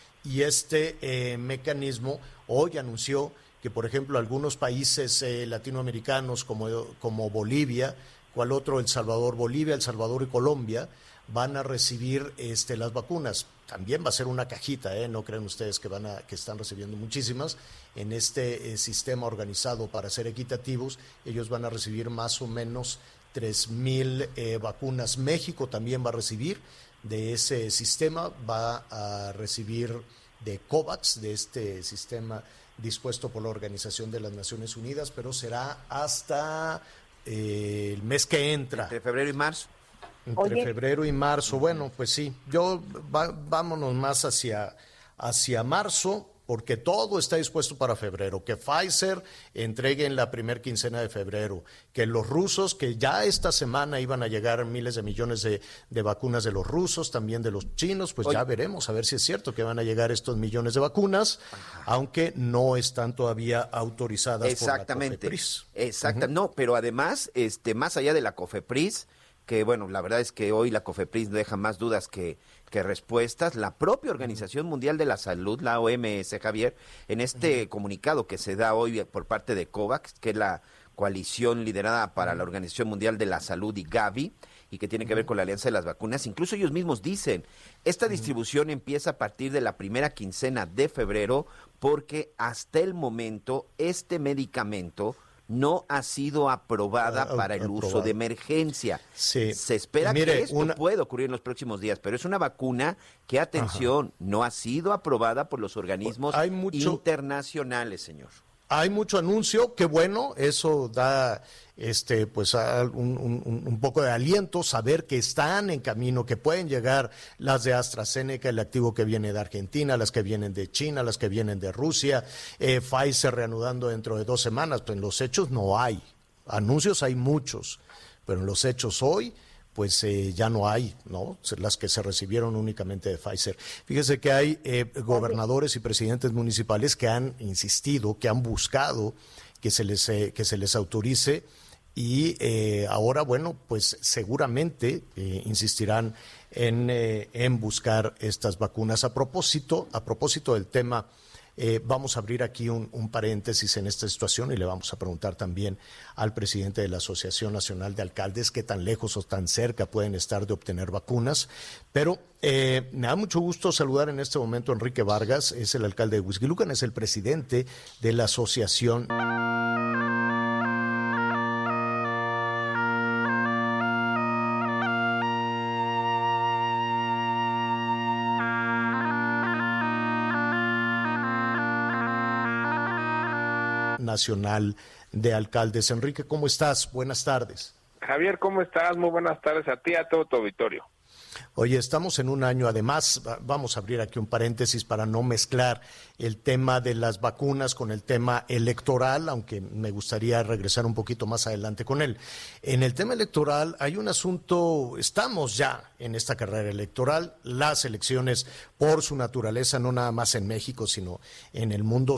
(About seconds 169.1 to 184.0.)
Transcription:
169.10 183.98 A#2 medium
169.10 178.40 A#3 medium
169.19 169.30 F5 medium
169.19 169.23 G5 medium
169.30 169.38 G5 medium
169.38 169.76 F5 medium
169.76 169.94 D#5 medium
169.94 170.01 C5 loud
170.01 170.08 D5 medium
170.08 170.29 C5 medium
170.29 170.61 D5 medium
170.61 171.13 C5 medium
170.61 170.65 F5 medium
171.13 171.17 D5 medium
171.17 171.31 A#4 medium
171.31 171.66 D5 medium
171.31 171.34 F5 medium
171.66 172.05 D#5 medium
171.66 171.70 F5 medium
172.05 172.75 D5 medium
172.75 173.25 A#4 loud
173.25 173.45 C5 medium
173.25 173.29 D5 medium
173.45 173.81 D5 loud
173.81 174.16 F5 medium
174.16 174.61 D#5 loud
174.61 174.68 D#5 medium
174.61 174.65 F5 medium
174.68 174.82 D5 loud
174.82 174.86 G5 loud
174.86 175.22 F5 loud
175.22 178.40 A#5 medium
178.40 178.94 A#3 medium
178.94 179.01 C4 medium
179.01 179.05 F4 medium
179.05 179.11 D#4 medium
179.11 179.43 D4 medium
179.43 179.54 F4 medium
179.43 179.46 G4 medium
179.54 179.60 D#4 medium
179.60 179.82 F4 medium
179.82 180.31 D#4 medium
180.31 180.52 D4 medium
180.31 180.34 F4 medium
180.52 181.05 F4 medium
181.05 181.16 D#4 medium
181.16 181.23 D4 medium
181.23 181.55 C4 loud
181.55 181.90 D4 medium
181.55 181.58 F4 medium
181.89 181.94 F4 medium
181.94 182.01 C4 medium
182.01 182.07 A#3 medium
182.07 182.45 C4 medium
182.45 182.64 A#3 medium
182.64 182.71 D4 medium
182.71 182.77 D#4 medium
182.77 182.86 D4 medium
182.86 182.91 G4 medium
182.91 182.98 F4 medium
182.98 183.24 D#4 medium
183.24 183.33 D#4 medium
183.24 183.27 F4 medium
183.33 183.98 D4 medium

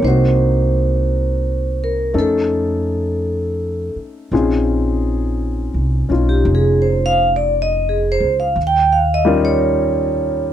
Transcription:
0.00 2.11 C2 medium
0.00 2.12 A#3 soft
0.00 2.14 C4 soft
0.04 2.13 D#4 soft
0.04 2.18 F#4 soft
0.04 1.85 C5 medium
1.84 2.18 A#4 medium
2.13 3.91 F2 medium
2.13 4.31 A3 soft
2.13 4.31 C#4 soft
2.13 4.32 D#4 soft
2.13 4.32 A4 soft
2.19 3.94 A4 medium
3.96 muted upright bass stroke soft
4.32 5.71 A#1 medium
4.32 8.57 C4 soft
4.32 6.07 C#4 soft
4.32 6.09 D#4 soft
4.32 6.10 F4 soft
4.32 8.57 G#4 medium
5.74 6.07 C2 medium
6.09 6.43 B1 medium
6.09 8.56 C#4 soft
6.09 8.57 D#4 soft
6.09 8.57 F4 soft
6.29 6.46 G4 medium
6.45 8.17 F1 medium
6.55 6.84 G#4 medium
6.82 7.15 C5 medium
7.06 7.28 F5 medium
7.36 7.52 D5 medium
7.62 7.91 D#5 medium
7.89 8.22 G#4 soft
8.12 8.34 C5 medium
8.20 8.54 C#2 medium
8.40 8.56 F5 medium
8.56 10.53 D#2 medium
8.67 8.96 G5 medium
8.93 9.26 F5 medium
9.14 9.37 D#5 medium
9.25 10.53 G3 medium
9.25 10.53 C#4 medium
9.25 10.53 D#4 soft
9.25 10.53 F4 soft
9.25 10.53 A#4 medium
9.45 10.44 C#5 medium

